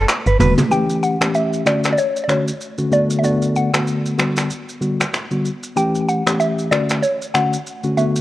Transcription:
Already playing: synth pluck B4
0.09 finger snap, cross-stick, clap, shaker
0.26 log drum bass G1, clean electric guitar B4, shaker
0.39 log drum bass E1, tine electric piano D3 G3 B3 F#4, clean electric guitar B4, mid tom, open hi-hat, shaker
0.58 mid tom, shaker
0.71 tine electric piano E3 A3 C#4 G4, synth pluck G5, shaker
0.90 shaker
1.03 synth pluck F#5, shaker
1.21 tine electric piano E3 A3 C#4 G4, finger snap, cross-stick, shaker
1.35 synth pluck E5, shaker
1.53 shaker
1.65 tine electric piano D3 A3 C#4 F#4, synth pluck D5, finger snap, cross-stick, shaker
1.84 finger snap, cross-stick, shaker
1.93 synth pluck D5
1.98 synth pluck C#5, shaker
2.16 shaker
2.24 synth pluck D5
2.28 tine electric piano D3 A3 C#4 F#4, synth pluck C#5, finger snap, cross-stick, shaker
2.48 shaker
2.61 shaker
2.78 tine electric piano D3 A3 C#4 F#4, shaker
2.92 tine electric piano D3 A3 B3 F#4, synth pluck D5, shaker
3.10 shaker
3.19 synth pluck E5
3.23 tine electric piano D3 A3 B3 F#4, synth pluck D5, shaker
3.42 shaker
3.56 synth pluck F#5, shaker
3.73 tine electric piano D3 A3 B3 F#4, finger snap, cross-stick, shaker
3.87 shaker
4.06 shaker
4.18 tine electric piano D3 G3 B3 F#4, finger snap, cross-stick, shaker
4.37 finger snap, cross-stick, shaker
4.50 shaker
4.69 shaker
4.81 tine electric piano D3 G3 B3 F#4, shaker
5.01 finger snap, cross-stick, shaker
5.14 finger snap, cross-stick, shaker
5.31 tine electric piano D3 G3 B3 F#4, shaker
5.45 shaker
5.63 shaker
5.76 tine electric piano E3 A3 C#4 G4, synth pluck G5, shaker
5.95 shaker
6.09 synth pluck F#5, shaker
6.26 tine electric piano E3 A3 C#4 G4, finger snap, cross-stick, shaker
6.40 synth pluck E5, shaker
6.58 shaker
6.71 tine electric piano D3 A3 C#4 F#4, synth pluck D5, finger snap, cross-stick, shaker
6.89 finger snap, cross-stick, shaker
7.02 synth pluck C#5, shaker
7.22 shaker
7.34 tine electric piano D3 A3 C#4 F#4, synth pluck F#5, finger snap, cross-stick, shaker
7.53 shaker
7.67 shaker
7.83 tine electric piano D3 A3 C#4 F#4, shaker
7.97 tine electric piano D3 A3 B3 F#4, synth pluck E5, shaker
8.16 shaker

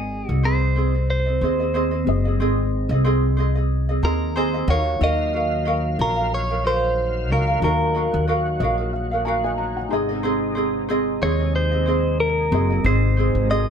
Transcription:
Already playing: upright bass G#1, ukulele C4 G#4 C5 D#5, felt piano C4 G#4 D#5, clean electric guitar G#4
0.29 upright bass C2, ukulele C4 G#4 D#5, clean electric guitar F#4
0.43 ukulele C4 G#4 C5 D#5, clean electric guitar C5
0.76 ukulele C4 G#4 C5 D#5
0.94 ukulele C4 D#5
1.10 clean electric guitar C5
1.26 ukulele C4 D#5
1.41 upright bass D#2, ukulele C4 G#4 C5 D#5
1.60 ukulele C4 G#4 D#5
1.74 ukulele C4 G#4 C5 D#5
1.91 ukulele C4 D#5
2.04 upright bass F#1, felt piano C4 G#4
2.09 felt piano D#5
2.25 ukulele C4 G#4 D#5
2.39 upright bass G#1, ukulele C4 G#4 C5 D#5
2.89 upright bass C2, ukulele G#4 D#5
2.94 ukulele C4
3.04 ukulele C4 G#4 C5 D#5
3.37 ukulele C4 G#4 C5 D#5
3.55 ukulele C4 G#4 D#5
3.89 ukulele C4 G#4 D#5
4.03 upright bass D#2, ukulele C4 G#4 C5 D#5, clean electric guitar A#4, felt piano A#5
4.36 ukulele C4 G#4 C5 D#5, clean electric guitar C5, felt piano G#5
4.54 ukulele C4 G#4 D#5
4.68 upright bass D#2, ukulele F#4 A#4 D#5 F5, clean electric guitar C#5, felt piano F#5
4.99 upright bass D#2, tonewheel organ D#3 F#3 F5, felt piano D#4 F#4 F5, ukulele F#4 A#4 D#5
5.03 clean electric guitar D#5, ukulele F5
5.33 ukulele F#4 A#4 D#5 F5
5.65 ukulele F#4 A#4 D#5 F5
5.99 upright bass A#1, ukulele F#4 A#4 D#5 F5, clean electric guitar A#4
6.16 ukulele F#4 A#4 F5
6.34 clean electric guitar C#5
6.49 ukulele F#4 A#4 F5
6.64 ukulele F#4 A#4 D#5 F5, clean electric guitar C5
7.30 upright bass C#2, ukulele F#4 A#4 D#5 F5, clean electric guitar A#4
7.48 ukulele F#4 A#4 F5
7.60 upright bass D#2, felt piano D#4 F#4, tonewheel organ F#4, ukulele F#4 D#5
7.64 ukulele A#4 F5, clean electric guitar A#4, felt piano F5
7.95 ukulele F#4 A#4 D#5 F5
8.14 upright bass D#2
8.28 ukulele F#4 A#4 D#5 F5
8.60 upright bass A#1, ukulele F#4 A#4 D#5, felt piano D#5
8.64 ukulele F5
8.78 ukulele F#4 A#4 F5
8.93 felt piano F5
9.11 ukulele F#4 A#4 F5
9.25 ukulele F#4 A#4 D#5 F5, felt piano F5 G#5 A#5
9.44 felt piano D#5 G#5
9.58 felt piano A#5
9.77 felt piano C#5 F#5
9.89 upright bass G#1, tonewheel organ C3 G#3 D#4, ukulele C4 C5, felt piano D#4 G#4 A#5
9.93 ukulele G#4 D#5, felt piano D#5
10.09 ukulele C4 D#5
10.23 ukulele C4 G#4 C5 D#5
10.55 ukulele C4 G#4 C5 D#5
10.89 ukulele C4 G#4 C5 D#5
11.22 upright bass D#2, ukulele C4 G#4 C5 D#5, clean electric guitar C#5
11.40 ukulele C4 D#5
11.56 clean electric guitar C5
11.71 ukulele C4 G#4 D#5
11.86 ukulele C4 G#4 C5 D#5
12.20 clean electric guitar A#4
12.51 upright bass F#1, felt piano C4 G#4 D#5, ukulele C4 G#4 C5
12.55 ukulele D#5
12.70 ukulele C4 D#5
12.84 upright bass G#1, ukulele C4 G#4 C5 D#5, clean electric guitar C5
13.17 ukulele C4 G#4 C5 D#5
13.35 upright bass G#1
13.50 ukulele C4 G#4 C5 D#5, clean electric guitar D#5

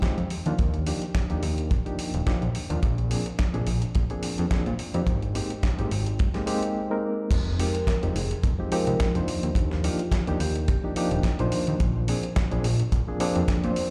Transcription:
0.02 reed electric piano F3 G#3 C4 D#4 G4, kick, snare, closed hi-hat
0.18 analog synth bass F2, closed hi-hat
0.30 analog synth bass D#2, open hi-hat
0.46 analog synth bass D#2, reed electric piano F3 A#3 D4 D#4 F4, closed hi-hat
0.59 analog synth bass D#2, kick, closed hi-hat
0.74 closed hi-hat
0.87 reed electric piano F3 A#3 D4 D#4 G4, open hi-hat
1.02 closed hi-hat
1.15 kick, snare, closed hi-hat
1.30 analog synth bass D#2, reed electric piano F3 A#3 D4 D#4 G4, closed hi-hat
1.43 analog synth bass D#2, open hi-hat
1.58 closed hi-hat
1.71 analog synth bass D#1, kick, closed hi-hat
1.85 reed electric piano F3 A#3 D4 D#4 G4, closed hi-hat
1.99 open hi-hat
2.14 analog synth bass D#1, closed hi-hat
2.26 reed electric piano F3 A#3 D4 D#4 G4, kick, snare, closed hi-hat
2.42 analog synth bass A#1, closed hi-hat
2.55 analog synth bass D#2, open hi-hat
2.70 analog synth bass D#2, reed electric piano F3 A#3 D4 D#4 F4, closed hi-hat
2.83 analog synth bass A#1, kick, closed hi-hat
2.98 closed hi-hat
3.10 reed electric piano F3 A#3 C4 D4 G#4, open hi-hat
3.26 closed hi-hat
3.39 kick, snare, closed hi-hat
3.53 analog synth bass A#1, reed electric piano F3 A#3 C4 D4 G#4, closed hi-hat
3.67 analog synth bass A#1, open hi-hat
3.82 closed hi-hat
3.95 analog synth bass A#1, kick, closed hi-hat
4.10 reed electric piano F3 A#3 C4 D4 G#4, closed hi-hat
4.23 open hi-hat
4.38 analog synth bass F2, closed hi-hat
4.51 reed electric piano F3 A#3 C4 D4 G#4, kick, snare, closed hi-hat
4.66 analog synth bass A#2, closed hi-hat
4.79 analog synth bass F2, open hi-hat
4.94 analog synth bass F2, reed electric piano F3 A#3 C4 D4 G4, closed hi-hat
5.07 analog synth bass G#1, kick, closed hi-hat
5.22 closed hi-hat
5.35 reed electric piano G#3 A#3 C4 D#4 G4, open hi-hat
5.50 closed hi-hat
5.63 kick, snare, closed hi-hat
5.78 analog synth bass G#1, reed electric piano G#3 A#3 C4 D#4 G4, closed hi-hat
5.91 analog synth bass G#1, open hi-hat
6.07 closed hi-hat
6.19 analog synth bass G#2, kick, closed hi-hat
6.34 reed electric piano G#3 A#3 C4 D#4 G4, snare, closed hi-hat
6.46 reed electric piano G#3 A#3 C4 D#4 G4, open hi-hat
6.63 closed hi-hat
6.90 reed electric piano G#3 A#3 C4 D#4 A#4
7.31 analog synth bass F1, kick, closed hi-hat, crash
7.59 reed electric piano F3 G#3 C4 D#4 G4, vibraphone A#4, open hi-hat
7.75 vibraphone A#4, closed hi-hat
7.87 kick, snare, closed hi-hat
8.03 analog synth bass F1, reed electric piano F3 G#3 C4 D#4 G4, closed hi-hat
8.16 analog synth bass F1, vibraphone G#4, open hi-hat
8.31 closed hi-hat
8.44 analog synth bass F1, kick, closed hi-hat
8.59 reed electric piano F3 G#3 C4 D#4 G4
8.72 reed electric piano F3 G#3 C4 D#4 G4, vibraphone A#4, open hi-hat
8.87 analog synth bass C2, vibraphone A#4, closed hi-hat
9.00 kick, snare, closed hi-hat
9.14 analog synth bass F2, reed electric piano F3 A#3 D4 D#4 C5, closed hi-hat
9.28 analog synth bass D#2, open hi-hat
9.43 analog synth bass D#2, closed hi-hat
9.55 analog synth bass D#2, kick, closed hi-hat
9.71 snare
9.84 reed electric piano F3 A#3 D4 D#4 G4, vibraphone F4, open hi-hat
9.99 closed hi-hat
10.12 kick, snare, closed hi-hat
10.27 analog synth bass D#2, reed electric piano F3 A#3 D4 D#4 G4, closed hi-hat
10.40 analog synth bass D#2, vibraphone G4, open hi-hat
10.55 vibraphone G4, closed hi-hat
10.68 analog synth bass D#1, kick, closed hi-hat
10.84 reed electric piano F3 A#3 D4 D#4 G4
10.96 reed electric piano F3 A#3 D4 D#4 G4, open hi-hat
11.11 analog synth bass D#1, closed hi-hat
11.23 kick, snare, closed hi-hat
11.39 analog synth bass A#1, reed electric piano F3 A#3 D4 D#4 C5, closed hi-hat
11.52 analog synth bass D#2, open hi-hat
11.67 analog synth bass D#2, closed hi-hat
11.80 analog synth bass A#1, kick, closed hi-hat
12.08 reed electric piano F3 A#3 C4 D4 G#4, open hi-hat
12.23 closed hi-hat
12.36 kick, snare, closed hi-hat
12.51 analog synth bass A#1, reed electric piano F3 A#3 C4 D4 G#4, closed hi-hat
12.64 analog synth bass A#1, open hi-hat
12.80 closed hi-hat
12.92 analog synth bass A#1, kick, closed hi-hat
13.08 reed electric piano F3 A#3 C4 D4 G#4
13.20 reed electric piano F3 A#3 C4 D4 G#4, open hi-hat
13.36 analog synth bass F2, closed hi-hat
13.48 kick, snare, closed hi-hat
13.64 analog synth bass A#2, reed electric piano F3 A#3 C4 D4 C5, closed hi-hat
13.76 analog synth bass F2, open hi-hat

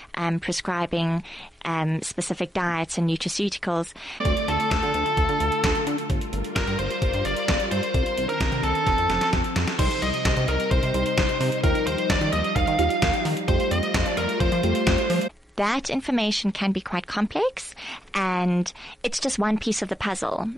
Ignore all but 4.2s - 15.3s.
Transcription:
Already playing: string machine A3, lead electric guitar D5
4.25 analog synth bass D2, string machine D3 F4, kick, closed hi-hat
4.37 closed hi-hat
4.48 analog synth bass D2, lead electric guitar A4, closed hi-hat
4.60 closed hi-hat
4.71 analog synth bass D2, lead electric guitar A4, kick, snare, closed hi-hat
4.83 analog synth bass D3, closed hi-hat
4.94 analog synth bass D2, closed hi-hat
5.06 closed hi-hat
5.17 analog synth bass D2, kick, closed hi-hat
5.29 analog synth bass D3, closed hi-hat
5.40 analog synth bass D2, closed hi-hat
5.52 closed hi-hat
5.64 analog synth bass D2, kick, snare, closed hi-hat
5.75 closed hi-hat
5.87 analog synth bass D3, closed hi-hat
5.98 closed hi-hat
6.10 analog synth bass G1, string machine G3 F4 A#4, kick, closed hi-hat
6.21 closed hi-hat
6.33 analog synth bass G1, closed hi-hat
6.44 closed hi-hat
6.56 analog synth bass G1, lead electric guitar A#4, kick, snare, closed hi-hat
6.67 analog synth bass G2, closed hi-hat
6.79 analog synth bass G1, lead electric guitar C5, closed hi-hat
6.91 closed hi-hat
7.02 analog synth bass G1, kick, closed hi-hat
7.13 analog synth bass G2, closed hi-hat
7.25 analog synth bass G1, lead electric guitar D5, closed hi-hat
7.37 closed hi-hat
7.48 analog synth bass G1, kick, snare, closed hi-hat
7.60 closed hi-hat
7.71 analog synth bass G2, lead electric guitar C5, closed hi-hat
7.83 closed hi-hat
7.94 analog synth bass C2, string machine D#3 C4 D4, kick, closed hi-hat
8.06 closed hi-hat
8.17 analog synth bass C2, closed hi-hat
8.29 lead electric guitar A#4, closed hi-hat
8.40 analog synth bass C2, kick, snare, closed hi-hat
8.52 analog synth bass C3, closed hi-hat
8.63 analog synth bass C2, lead electric guitar A4, closed hi-hat
8.75 closed hi-hat
8.87 analog synth bass F1, string machine F3 A4, kick, snare, closed hi-hat
8.98 analog synth bass F2, closed hi-hat
9.10 analog synth bass F1, snare, closed hi-hat
9.21 snare, closed hi-hat
9.33 analog synth bass F1, kick, snare, closed hi-hat
9.44 closed hi-hat
9.56 analog synth bass F2, snare, closed hi-hat
9.67 snare, closed hi-hat
9.79 analog synth bass C2, string machine C3 G3 D#4, fm electric piano D#4 G4 C5, lead electric guitar C5, kick, closed hi-hat, crash
9.91 closed hi-hat
10.02 analog synth bass C2, lead electric guitar D#5, closed hi-hat
10.14 closed hi-hat
10.25 analog synth bass C2, kick, snare, closed hi-hat
10.37 analog synth bass C3, closed hi-hat
10.48 analog synth bass C2, lead electric guitar A#4, closed hi-hat
10.60 closed hi-hat
10.71 analog synth bass C2, lead electric guitar C5, kick, closed hi-hat
10.83 analog synth bass C3, closed hi-hat
10.94 analog synth bass C2, fm electric piano D#4 G4 C5, closed hi-hat
11.06 closed hi-hat
11.17 analog synth bass C2, kick, snare, closed hi-hat
11.29 closed hi-hat
11.41 analog synth bass C3, open hi-hat
11.52 closed hi-hat
11.64 analog synth bass D#2, string machine F3, fm electric piano D#4 F4 G4, lead electric guitar A#4, kick, closed hi-hat
11.75 closed hi-hat
11.87 analog synth bass D#2, lead electric guitar C5, closed hi-hat
11.98 closed hi-hat
12.10 analog synth bass D#2, lead electric guitar D5, kick, snare, closed hi-hat
12.21 analog synth bass D#3, closed hi-hat
12.33 analog synth bass D#2, lead electric guitar D#5, closed hi-hat
12.44 closed hi-hat
12.56 analog synth bass D#2, lead electric guitar F5, kick, closed hi-hat
12.67 analog synth bass D#3, closed hi-hat
12.79 analog synth bass D#2, fm electric piano D#4 F4 G4, lead electric guitar F5, closed hi-hat
12.90 closed hi-hat
13.02 analog synth bass D#2, kick, snare, closed hi-hat
13.14 closed hi-hat
13.25 analog synth bass D#3, open hi-hat
13.37 closed hi-hat
13.48 analog synth bass F2, string machine A3 F4, fm electric piano A3 F4 G4, lead electric guitar C5, kick, closed hi-hat
13.60 closed hi-hat
13.71 analog synth bass F2, lead electric guitar D#5, closed hi-hat
13.83 closed hi-hat
13.94 analog synth bass F2, kick, snare, closed hi-hat
14.06 analog synth bass F3, lead electric guitar D5, closed hi-hat
14.17 analog synth bass F2, lead electric guitar A#4, closed hi-hat
14.29 closed hi-hat
14.40 analog synth bass F2, lead electric guitar C5, kick, closed hi-hat
14.52 analog synth bass F3, closed hi-hat
14.63 analog synth bass F2, fm electric piano A3 F4 G4, closed hi-hat
14.75 closed hi-hat
14.87 analog synth bass F2, kick, snare, closed hi-hat
14.98 closed hi-hat
15.10 analog synth bass F3, open hi-hat
15.21 closed hi-hat

